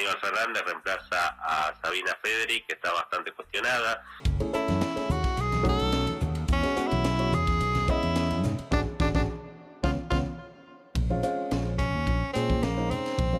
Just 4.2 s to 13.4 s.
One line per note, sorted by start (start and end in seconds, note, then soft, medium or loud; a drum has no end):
4.25 4.40 F#1 medium
4.25 kick loud
4.25 hi-hat pedal medium
4.25 ride medium
4.40 4.49 A3 medium
4.40 4.49 C#4 medium
4.40 4.49 E4 medium
4.40 4.50 G#4 medium
4.40 ride medium
4.53 4.81 A3 medium
4.53 4.82 C#4 medium
4.53 4.82 E4 medium
4.53 5.13 E4 medium
4.53 4.82 A4 loud
4.53 muted fretless electric bass stroke soft
4.53 hi-hat pedal medium
4.68 4.81 F#2 medium
4.68 snare soft
4.68 ride medium
4.68 high conga medium
4.81 snare loud
4.81 hi-hat pedal medium
4.81 ride medium
4.96 5.14 A3 medium
4.96 5.14 C#4 medium
4.96 5.15 E4 medium
4.96 5.15 G#4 medium
4.96 muted fretless electric bass stroke soft
4.96 snare soft
4.96 ride medium
5.09 5.23 D#2 medium
5.09 5.42 F#4 medium
5.09 hi-hat pedal medium
5.09 high conga medium
5.09 low conga medium
5.24 kick medium
5.24 snare soft
5.24 ride medium
5.37 5.77 B1 medium
5.37 5.44 D#4 soft
5.37 5.44 G#4 soft
5.37 5.67 G#4 medium
5.37 hi-hat pedal medium
5.37 ride medium
5.52 snare soft
5.52 ride medium
5.52 high conga medium
5.63 6.31 A3 medium
5.63 6.31 C#4 medium
5.63 6.31 D#4 medium
5.63 6.31 F#4 loud
5.63 kick medium
5.63 hi-hat pedal medium
5.63 high conga medium
5.69 6.19 A4 loud
5.79 6.07 B1 medium
5.79 ride medium
5.92 snare medium
5.92 hi-hat pedal medium
5.92 ride medium
6.07 ride medium
6.07 high conga medium
6.20 6.48 D#2 medium
6.20 hi-hat pedal medium
6.20 low conga medium
6.35 ride medium
6.48 6.63 E2 medium
6.48 kick loud
6.48 hi-hat pedal medium
6.48 ride medium
6.53 6.89 C#4 medium
6.63 6.72 G#3 medium
6.63 6.72 B3 medium
6.63 6.72 C#4 medium
6.63 6.72 F#4 medium
6.63 snare soft
6.63 ride medium
6.76 7.05 G#3 medium
6.76 7.05 B3 medium
6.76 7.05 C#4 medium
6.76 7.05 F#4 loud
6.76 muted fretless electric bass stroke soft
6.76 hi-hat pedal medium
6.87 7.35 E4 medium
6.87 ride medium
6.92 7.30 B1 medium
6.92 high conga medium
7.04 snare loud
7.04 hi-hat pedal medium
7.04 ride medium
7.19 7.37 G#3 medium
7.19 7.38 B3 medium
7.19 7.38 C#4 medium
7.19 7.38 F#4 medium
7.19 ride medium
7.32 7.59 E2 medium
7.32 7.91 G#4 loud
7.32 hi-hat pedal medium
7.32 high conga medium
7.32 low conga medium
7.47 7.54 G#4 soft
7.47 kick medium
7.47 snare soft
7.47 ride medium
7.61 7.87 B1 loud
7.61 7.68 C#4 soft
7.61 7.68 D#4 soft
7.61 hi-hat pedal medium
7.61 ride medium
7.75 snare soft
7.75 ride medium
7.75 high conga medium
7.88 8.55 G#3 medium
7.88 8.55 B3 medium
7.88 8.55 C#4 medium
7.88 8.45 E4 medium
7.88 8.55 D#5 loud
7.88 kick medium
7.88 hi-hat pedal medium
7.88 high conga medium
8.03 8.44 E2 medium
8.03 ride medium
8.16 snare medium
8.16 hi-hat pedal medium
8.16 ride medium
8.31 ride medium
8.31 high conga medium
8.43 8.58 G#2 medium
8.43 snare soft
8.43 hi-hat pedal medium
8.43 low conga medium
8.59 muted fretless electric bass stroke soft
8.59 ride soft
8.71 8.83 G#1 medium
8.71 8.81 D4 medium
8.71 8.80 D4 loud
8.71 8.81 F#4 medium
8.71 8.82 G#4 medium
8.71 kick medium
8.71 snare medium
8.71 high conga loud
9.00 9.11 G#1 medium
9.00 9.10 D4 medium
9.00 9.08 D4 medium
9.00 9.10 F#4 medium
9.00 9.10 G#4 medium
9.00 kick medium
9.00 snare medium
9.00 high conga medium
9.15 9.25 G#1 medium
9.15 9.23 D4 medium
9.15 9.21 D4 medium
9.15 9.23 F#4 medium
9.15 9.23 G#4 medium
9.15 kick medium
9.15 snare medium
9.15 high conga loud
9.83 9.95 C#2 medium
9.83 9.93 B3 loud
9.83 9.93 C#4 medium
9.83 9.93 F4 medium
9.83 9.91 F4 medium
9.83 kick medium
9.83 snare medium
9.83 high conga medium
10.10 10.23 C#2 medium
10.10 10.21 B3 medium
10.10 10.21 C#4 medium
10.10 10.18 F4 medium
10.10 10.21 F4 medium
10.10 kick medium
10.10 snare medium
10.10 high conga loud
10.95 11.22 A#1 medium
10.95 kick loud
10.95 ride medium
10.95 low conga medium
11.10 11.19 G#3 medium
11.10 11.19 C4 medium
11.10 11.19 C#4 medium
11.10 11.19 F4 medium
11.10 high conga medium
11.23 11.71 G#3 loud
11.23 11.71 C4 medium
11.23 11.71 C#4 medium
11.23 11.71 F4 loud
11.23 hi-hat pedal medium
11.23 ride medium
11.51 11.91 A#1 medium
11.51 snare loud
11.51 ride medium
11.78 12.31 C#4 medium
11.78 kick medium
11.78 snare soft
11.78 hi-hat pedal medium
11.78 ride medium
11.78 low conga medium
11.94 12.06 D#2 medium
11.94 12.00 C#4 soft
11.94 12.00 D#4 soft
12.07 12.21 A#1 loud
12.07 12.14 C#4 soft
12.07 12.14 D#4 soft
12.07 kick medium
12.07 ride medium
12.33 12.61 A#2 medium
12.33 12.63 G#3 medium
12.33 12.65 C4 medium
12.33 12.63 C4 medium
12.33 12.63 C#4 medium
12.33 12.63 G#4 loud
12.33 hi-hat pedal medium
12.33 ride medium
12.50 kick medium
12.50 high conga medium
12.63 12.89 A#1 loud
12.63 12.92 A#3 medium
12.63 snare loud
12.63 ride medium
12.77 13.14 G#3 medium
12.77 13.14 C4 medium
12.77 13.14 C#4 medium
12.77 13.14 D#4 medium
12.91 13.40 C4 medium
12.91 hi-hat pedal medium
12.91 ride medium
12.91 low conga medium
13.06 snare soft
13.06 ride soft
13.18 13.40 A#1 medium
13.18 kick loud
13.18 ride medium
13.18 low conga medium
13.33 13.40 G#3 medium
13.33 13.40 C4 medium
13.33 13.40 C#4 medium
13.33 13.40 F4 medium
13.33 high conga medium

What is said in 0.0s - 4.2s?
Fernández reemplaza a Sabina Federic, que está bastante cuestionada.